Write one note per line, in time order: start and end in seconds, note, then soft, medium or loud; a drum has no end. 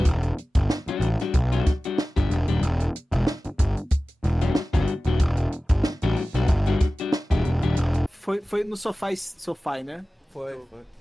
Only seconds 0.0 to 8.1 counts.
0.05 0.31 E1 loud
0.05 kick medium
0.05 closed hi-hat loud
0.23 closed hi-hat soft
0.38 closed hi-hat medium
0.55 0.67 G1 medium
0.55 kick medium
0.55 closed hi-hat soft
0.70 snare loud
0.87 1.08 G3 medium
0.87 1.08 D4 medium
0.87 1.07 F#4 medium
0.87 muted picked electric bass stroke soft
0.87 closed hi-hat soft
1.00 1.15 A1 medium
1.00 closed hi-hat medium
1.19 1.35 G3 medium
1.19 1.35 D4 medium
1.19 1.35 F#4 medium
1.19 snare soft
1.19 closed hi-hat soft
1.34 1.60 B1 medium
1.34 kick medium
1.34 closed hi-hat medium
1.52 1.72 G3 medium
1.52 1.72 D4 medium
1.52 1.71 F#4 medium
1.52 closed hi-hat soft
1.66 kick medium
1.66 snare soft
1.66 closed hi-hat medium
1.84 2.00 G3 medium
1.84 1.99 D4 medium
1.84 1.99 F#4 medium
1.84 closed hi-hat medium
1.98 snare loud
2.16 2.28 G1 medium
2.16 2.36 G3 medium
2.16 2.36 D4 medium
2.16 2.35 G4 medium
2.16 kick medium
2.16 closed hi-hat soft
2.30 2.45 E1 medium
2.30 closed hi-hat medium
2.48 2.60 D#1 medium
2.48 2.63 G3 medium
2.48 2.63 D4 medium
2.48 2.62 G4 medium
2.48 closed hi-hat medium
2.61 2.88 E1 loud
2.61 closed hi-hat medium
2.80 closed hi-hat medium
2.96 closed hi-hat medium
3.12 3.24 E1 loud
3.12 closed hi-hat soft
3.27 snare loud
3.44 muted picked electric bass stroke soft
3.44 closed hi-hat soft
3.59 3.74 G1 medium
3.59 kick medium
3.59 closed hi-hat medium
3.77 closed hi-hat soft
3.91 kick medium
3.91 closed hi-hat medium
4.08 closed hi-hat soft
4.24 4.49 E1 medium
4.24 snare soft
4.24 closed hi-hat medium
4.41 4.61 G3 medium
4.41 4.61 D4 medium
4.41 4.61 F#4 medium
4.41 closed hi-hat medium
4.55 muted picked electric bass stroke soft
4.55 snare loud
4.73 4.85 G1 loud
4.73 4.93 G3 medium
4.73 4.93 D4 medium
4.73 4.93 F#4 medium
4.73 kick medium
4.73 closed hi-hat soft
4.88 closed hi-hat medium
5.04 5.17 D#1 medium
5.04 5.21 G3 medium
5.04 5.21 D4 medium
5.04 5.20 F#4 medium
5.04 closed hi-hat medium
5.20 5.46 E1 loud
5.20 kick medium
5.20 closed hi-hat medium
5.37 closed hi-hat medium
5.52 closed hi-hat medium
5.69 5.81 G1 medium
5.69 kick medium
5.69 closed hi-hat medium
5.83 muted picked electric bass stroke soft
5.83 snare loud
6.02 6.14 A1 medium
6.02 6.23 G3 medium
6.02 6.22 D4 medium
6.02 6.22 F#4 medium
6.02 closed hi-hat soft
6.16 open hi-hat medium
6.34 6.46 B1 medium
6.34 6.49 G3 medium
6.34 6.49 D4 medium
6.34 6.49 F#4 medium
6.34 snare soft
6.34 closed hi-hat soft
6.48 6.74 G1 loud
6.48 kick medium
6.48 closed hi-hat medium
6.66 6.87 G3 medium
6.66 6.86 D4 medium
6.66 6.86 F#4 medium
6.66 closed hi-hat soft
6.80 kick medium
6.80 snare soft
6.80 closed hi-hat medium
6.98 7.14 G3 soft
6.98 7.14 D4 medium
6.98 7.13 F#4 medium
6.98 closed hi-hat medium
7.12 snare loud
7.31 7.42 E1 medium
7.31 7.51 G3 medium
7.31 7.51 D4 medium
7.31 7.50 G4 medium
7.31 kick medium
7.31 closed hi-hat soft
7.45 7.60 E1 medium
7.45 closed hi-hat medium
7.62 7.75 D#1 medium
7.62 7.78 G3 soft
7.62 7.77 D4 medium
7.62 7.77 G4 medium
7.62 closed hi-hat soft
7.77 8.03 E1 loud
7.77 closed hi-hat loud
7.94 closed hi-hat medium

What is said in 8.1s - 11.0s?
Foi, foi no sofá, sofá, né? Foi, foi.